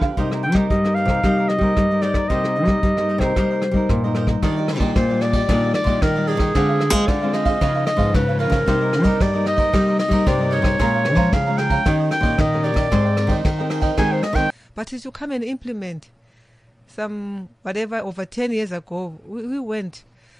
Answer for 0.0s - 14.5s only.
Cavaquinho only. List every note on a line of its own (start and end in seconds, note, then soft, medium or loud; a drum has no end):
0.02 0.16 G4 soft
0.02 0.16 B4 soft
0.02 0.15 F5 soft
0.17 0.30 D#4 medium
0.17 0.30 A#4 medium
0.17 0.30 C5 medium
0.17 0.30 D#5 medium
0.31 0.42 A#4 soft
0.31 0.42 C5 soft
0.31 0.43 D#5 soft
0.43 muted cavaquinho stroke soft
0.55 0.83 A#4 medium
0.55 0.82 C5 medium
0.55 0.82 D#5 medium
0.84 0.95 A#4 soft
0.84 0.96 C5 soft
0.84 0.96 D#5 soft
0.96 1.09 D#4 soft
0.96 1.09 A#4 soft
0.96 1.08 C5 medium
0.96 1.06 D#5 soft
1.08 1.23 A#4 medium
1.08 1.22 C5 medium
1.08 1.21 D#5 medium
1.23 1.36 D#4 medium
1.23 1.36 A#4 medium
1.23 1.37 C5 medium
1.23 1.36 D#5 medium
1.37 1.48 A#4 soft
1.37 1.49 C5 soft
1.37 1.49 D#5 soft
1.49 muted cavaquinho stroke soft
1.61 1.89 A#4 medium
1.61 1.89 C5 medium
1.61 1.88 D#5 medium
1.91 2.01 A#4 soft
1.91 2.02 C5 soft
1.91 2.03 D#5 soft
2.02 2.15 D#4 medium
2.02 2.15 A#4 medium
2.02 2.14 C5 medium
2.02 2.13 D#5 medium
2.14 2.29 A#4 soft
2.14 2.28 C5 soft
2.14 2.28 D#5 soft
2.29 2.42 D#4 medium
2.29 2.43 A#4 medium
2.29 2.43 C5 medium
2.29 2.43 D#5 medium
2.44 2.55 A#4 soft
2.44 2.55 C5 soft
2.44 2.55 D#5 soft
2.56 muted cavaquinho stroke soft
2.67 2.96 A#4 soft
2.67 2.95 C5 medium
2.67 2.94 D#5 medium
2.98 3.08 A#4 soft
2.98 3.09 C5 soft
2.98 3.10 D#5 soft
3.09 3.22 D#4 soft
3.09 3.22 A#4 medium
3.09 3.21 C5 medium
3.09 3.19 D#5 soft
3.21 3.36 A#4 medium
3.21 3.35 C5 medium
3.21 3.34 D#5 medium
3.36 3.49 D#4 medium
3.36 3.49 A#4 medium
3.36 3.50 C5 medium
3.36 3.49 D#5 medium
3.51 3.61 A#4 soft
3.51 3.62 C5 soft
3.51 3.62 D#5 soft
3.62 muted cavaquinho stroke soft
3.74 4.02 A#4 soft
3.74 4.02 C5 medium
3.74 4.01 D#5 medium
4.04 4.14 A#4 soft
4.04 4.15 C5 soft
4.04 4.16 D#5 soft
4.15 4.28 D#4 medium
4.15 4.28 A#4 medium
4.15 4.27 C5 medium
4.15 4.25 D#5 medium
4.27 4.42 A#4 soft
4.27 4.41 C5 soft
4.27 4.41 D#5 soft
4.42 4.55 D4 medium
4.42 4.55 G4 medium
4.42 4.55 D5 medium
4.42 4.56 D#5 medium
4.56 4.68 G4 soft
4.56 4.68 D5 medium
4.56 4.68 D#5 medium
4.68 muted cavaquinho stroke soft
4.80 5.08 G4 medium
4.80 5.07 D5 medium
4.80 5.08 D#5 medium
5.09 5.21 G4 soft
5.09 5.22 D5 soft
5.09 5.21 D#5 soft
5.21 5.34 D4 soft
5.21 5.34 G4 medium
5.21 5.32 D5 medium
5.21 5.33 D#5 medium
5.33 5.48 G4 medium
5.33 5.47 D5 medium
5.33 5.48 D#5 medium
5.49 5.62 D4 medium
5.49 5.62 G4 medium
5.49 5.62 D5 medium
5.49 5.62 D#5 medium
5.63 5.74 G4 soft
5.63 5.74 D5 soft
5.63 5.74 D#5 soft
5.74 muted cavaquinho stroke soft
5.86 6.14 G4 medium
5.86 6.13 D5 medium
5.86 6.14 D#5 medium
6.15 6.27 G4 soft
6.15 6.28 D5 medium
6.15 6.27 D#5 soft
6.27 6.40 D4 medium
6.27 6.40 G4 medium
6.27 6.38 D5 medium
6.27 6.39 D#5 medium
6.39 6.54 G4 soft
6.39 6.53 D5 medium
6.55 6.68 D4 medium
6.55 6.68 G#4 medium
6.55 6.68 C5 medium
6.55 6.68 F5 medium
6.69 6.79 G#4 soft
6.69 6.80 C5 soft
6.69 6.80 F5 medium
6.80 muted cavaquinho stroke soft
6.92 7.20 G#4 medium
6.92 7.20 C5 medium
6.92 7.19 F5 medium
7.22 7.33 G#4 soft
7.22 7.33 C5 soft
7.22 7.34 F5 soft
7.33 7.46 D4 soft
7.33 7.46 G#4 medium
7.33 7.45 C5 medium
7.33 7.44 F5 medium
7.45 7.60 G#4 medium
7.45 7.60 C5 medium
7.45 7.59 F5 medium
7.61 7.74 F4 medium
7.61 7.74 B4 medium
7.61 7.74 C#5 medium
7.61 7.74 F5 medium
7.75 7.86 B4 soft
7.75 7.86 C#5 soft
7.75 7.86 F5 medium
7.86 muted cavaquinho stroke soft
7.98 8.27 B4 medium
7.98 8.26 C#5 medium
7.98 8.25 F5 medium
8.28 8.38 B4 soft
8.28 8.39 C#5 soft
8.28 8.40 F5 medium
8.39 8.52 F4 medium
8.39 8.53 B4 medium
8.39 8.51 C#5 medium
8.39 8.50 F5 medium
8.51 8.66 B4 soft
8.51 8.66 C#5 soft
8.51 8.65 F5 soft
8.66 8.79 D#4 medium
8.66 8.80 A#4 medium
8.66 8.80 C5 medium
8.66 8.80 D#5 medium
8.81 8.91 A#4 soft
8.81 8.92 C5 soft
8.81 8.92 D#5 medium
8.92 muted cavaquinho stroke soft
9.04 9.33 A#4 medium
9.04 9.32 C5 medium
9.04 9.31 D#5 medium
9.33 9.45 A#4 soft
9.33 9.46 C5 soft
9.33 9.46 D#5 medium
9.46 9.59 D#4 medium
9.46 9.58 A#4 medium
9.46 9.57 C5 medium
9.46 9.56 D#5 medium
9.57 9.72 A#4 medium
9.57 9.72 C5 medium
9.57 9.71 D#5 medium
9.73 9.86 D#4 medium
9.73 9.86 A#4 medium
9.73 9.86 C5 medium
9.73 9.86 D#5 medium
9.87 9.98 A#4 soft
9.87 9.98 C5 soft
9.87 9.99 D#5 medium
9.98 muted cavaquinho stroke soft
10.11 10.39 A#4 medium
10.11 10.38 C5 medium
10.11 10.38 D#5 medium
10.40 10.50 A#4 soft
10.40 10.51 C5 soft
10.40 10.52 D#5 soft
10.51 10.64 D#4 medium
10.51 10.65 A#4 medium
10.51 10.64 C5 medium
10.51 10.63 D#5 medium
10.64 10.79 A#4 soft
10.64 10.78 C5 soft
10.64 10.78 D#5 soft
10.79 10.92 G#4 medium
10.79 10.92 C#5 medium
10.79 10.93 F5 medium
10.79 10.92 A#5 medium
10.93 11.04 C#5 soft
10.93 11.04 F5 soft
10.93 11.04 A#5 medium
11.04 muted cavaquinho stroke soft
11.17 11.45 C#5 medium
11.17 11.44 F5 medium
11.17 11.44 A#5 medium
11.46 11.57 C#5 soft
11.46 11.58 F5 soft
11.46 11.58 A#5 soft
11.57 11.71 G#4 medium
11.57 11.71 C#5 medium
11.57 11.70 F5 medium
11.57 11.69 A#5 medium
11.70 11.85 C#5 medium
11.70 11.84 F5 medium
11.70 11.84 A#5 medium
11.85 11.98 D#4 medium
11.85 11.98 G4 medium
11.85 11.99 C#5 medium
11.85 11.98 D#5 medium
12.00 12.10 G4 soft
12.00 12.10 C#5 soft
12.00 12.11 D#5 soft
12.11 muted cavaquinho stroke soft
12.23 12.51 G4 medium
12.23 12.51 C#5 medium
12.23 12.50 D#5 medium
12.52 12.63 G4 soft
12.52 12.64 C#5 soft
12.52 12.65 D#5 soft
12.63 12.77 D#4 medium
12.63 12.76 G4 medium
12.63 12.75 C#5 medium
12.63 12.74 D#5 medium
12.75 12.90 G4 soft
12.75 12.90 C#5 soft
12.75 12.89 D#5 soft
12.91 13.04 G#4 medium
12.91 13.04 C5 medium
12.91 13.05 D#5 medium
12.91 13.04 G5 medium
13.05 13.16 C5 soft
13.05 13.16 D#5 soft
13.05 13.17 G5 soft
13.16 muted cavaquinho stroke soft
13.29 13.57 C5 medium
13.29 13.57 D#5 medium
13.29 13.56 G5 medium
13.59 13.69 C5 soft
13.59 13.70 D#5 medium
13.59 13.70 G5 medium
13.70 13.83 G#4 medium
13.70 13.83 C5 medium
13.70 13.82 D#5 medium
13.70 13.80 G5 medium
13.81 13.97 C5 soft
13.81 13.96 D#5 medium
13.81 13.95 G5 medium
13.97 14.10 G#4 medium
13.97 14.10 C5 medium
13.97 14.11 D#5 medium
13.97 14.10 G5 medium
14.11 14.22 C5 soft
14.11 14.23 D#5 soft
14.11 14.23 G5 soft
14.23 muted cavaquinho stroke soft
14.35 14.50 C5 medium
14.35 14.50 D#5 medium
14.35 14.50 G5 medium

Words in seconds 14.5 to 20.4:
but is to come and implement some whatever over 10 years ago we, we went